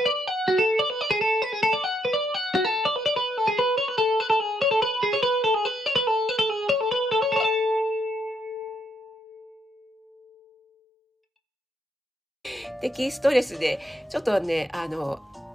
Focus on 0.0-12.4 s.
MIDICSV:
0, 0, Header, 1, 2, 480
1, 0, Start_track
1, 0, Tempo, 415800
1, 1271, Time_signature, 5, 2, 24, 8
1, 14367, End_track
2, 0, Start_track
2, 0, Title_t, "Clean electric guitar"
2, 0, Program_c, 0, 27
2, 64, Note_on_c, 0, 74, 81
2, 318, Note_off_c, 0, 74, 0
2, 318, Note_on_c, 0, 78, 88
2, 552, Note_on_c, 0, 66, 81
2, 557, Note_off_c, 0, 78, 0
2, 673, Note_off_c, 0, 66, 0
2, 675, Note_on_c, 0, 69, 83
2, 913, Note_off_c, 0, 69, 0
2, 914, Note_on_c, 0, 74, 73
2, 1037, Note_off_c, 0, 74, 0
2, 1037, Note_on_c, 0, 71, 89
2, 1165, Note_off_c, 0, 71, 0
2, 1165, Note_on_c, 0, 74, 72
2, 1277, Note_on_c, 0, 68, 100
2, 1278, Note_off_c, 0, 74, 0
2, 1393, Note_off_c, 0, 68, 0
2, 1397, Note_on_c, 0, 69, 76
2, 1639, Note_off_c, 0, 69, 0
2, 1639, Note_on_c, 0, 71, 78
2, 1762, Note_off_c, 0, 71, 0
2, 1762, Note_on_c, 0, 68, 89
2, 1874, Note_off_c, 0, 68, 0
2, 1881, Note_on_c, 0, 69, 82
2, 1993, Note_off_c, 0, 69, 0
2, 1997, Note_on_c, 0, 74, 76
2, 2122, Note_off_c, 0, 74, 0
2, 2122, Note_on_c, 0, 78, 73
2, 2352, Note_off_c, 0, 78, 0
2, 2363, Note_on_c, 0, 71, 65
2, 2464, Note_on_c, 0, 74, 80
2, 2473, Note_off_c, 0, 71, 0
2, 2706, Note_off_c, 0, 74, 0
2, 2706, Note_on_c, 0, 78, 92
2, 2943, Note_off_c, 0, 78, 0
2, 2943, Note_on_c, 0, 66, 80
2, 3054, Note_off_c, 0, 66, 0
2, 3054, Note_on_c, 0, 69, 81
2, 3294, Note_on_c, 0, 74, 71
2, 3296, Note_off_c, 0, 69, 0
2, 3415, Note_off_c, 0, 74, 0
2, 3415, Note_on_c, 0, 71, 80
2, 3525, Note_off_c, 0, 71, 0
2, 3530, Note_on_c, 0, 74, 75
2, 3648, Note_off_c, 0, 74, 0
2, 3653, Note_on_c, 0, 71, 76
2, 3898, Note_off_c, 0, 71, 0
2, 3898, Note_on_c, 0, 69, 73
2, 4012, Note_on_c, 0, 68, 69
2, 4018, Note_off_c, 0, 69, 0
2, 4134, Note_off_c, 0, 68, 0
2, 4140, Note_on_c, 0, 71, 79
2, 4355, Note_off_c, 0, 71, 0
2, 4360, Note_on_c, 0, 73, 65
2, 4482, Note_off_c, 0, 73, 0
2, 4482, Note_on_c, 0, 71, 66
2, 4590, Note_off_c, 0, 71, 0
2, 4595, Note_on_c, 0, 69, 72
2, 4849, Note_off_c, 0, 69, 0
2, 4849, Note_on_c, 0, 71, 69
2, 4956, Note_off_c, 0, 71, 0
2, 4961, Note_on_c, 0, 69, 62
2, 5080, Note_off_c, 0, 69, 0
2, 5080, Note_on_c, 0, 68, 72
2, 5323, Note_off_c, 0, 68, 0
2, 5328, Note_on_c, 0, 73, 65
2, 5434, Note_off_c, 0, 73, 0
2, 5439, Note_on_c, 0, 69, 67
2, 5562, Note_off_c, 0, 69, 0
2, 5567, Note_on_c, 0, 71, 73
2, 5805, Note_on_c, 0, 68, 72
2, 5812, Note_off_c, 0, 71, 0
2, 5923, Note_on_c, 0, 73, 69
2, 5931, Note_off_c, 0, 68, 0
2, 6029, Note_off_c, 0, 73, 0
2, 6034, Note_on_c, 0, 71, 79
2, 6275, Note_off_c, 0, 71, 0
2, 6280, Note_on_c, 0, 69, 68
2, 6398, Note_off_c, 0, 69, 0
2, 6398, Note_on_c, 0, 68, 63
2, 6524, Note_off_c, 0, 68, 0
2, 6524, Note_on_c, 0, 71, 76
2, 6766, Note_off_c, 0, 71, 0
2, 6766, Note_on_c, 0, 73, 62
2, 6871, Note_off_c, 0, 73, 0
2, 6876, Note_on_c, 0, 71, 66
2, 7010, Note_off_c, 0, 71, 0
2, 7010, Note_on_c, 0, 69, 76
2, 7259, Note_off_c, 0, 69, 0
2, 7259, Note_on_c, 0, 71, 71
2, 7369, Note_off_c, 0, 71, 0
2, 7373, Note_on_c, 0, 69, 66
2, 7499, Note_off_c, 0, 69, 0
2, 7499, Note_on_c, 0, 68, 76
2, 7721, Note_off_c, 0, 68, 0
2, 7725, Note_on_c, 0, 73, 71
2, 7858, Note_off_c, 0, 73, 0
2, 7858, Note_on_c, 0, 69, 69
2, 7978, Note_off_c, 0, 69, 0
2, 7982, Note_on_c, 0, 71, 66
2, 8209, Note_off_c, 0, 71, 0
2, 8214, Note_on_c, 0, 69, 70
2, 8332, Note_off_c, 0, 69, 0
2, 8337, Note_on_c, 0, 73, 65
2, 8450, Note_on_c, 0, 69, 59
2, 8460, Note_off_c, 0, 73, 0
2, 8498, Note_on_c, 0, 73, 62
2, 8544, Note_off_c, 0, 73, 0
2, 8544, Note_on_c, 0, 76, 66
2, 8590, Note_off_c, 0, 76, 0
2, 8594, Note_on_c, 0, 81, 61
2, 12958, Note_off_c, 0, 69, 0
2, 13102, Note_off_c, 0, 81, 0
2, 14367, End_track
0, 0, End_of_file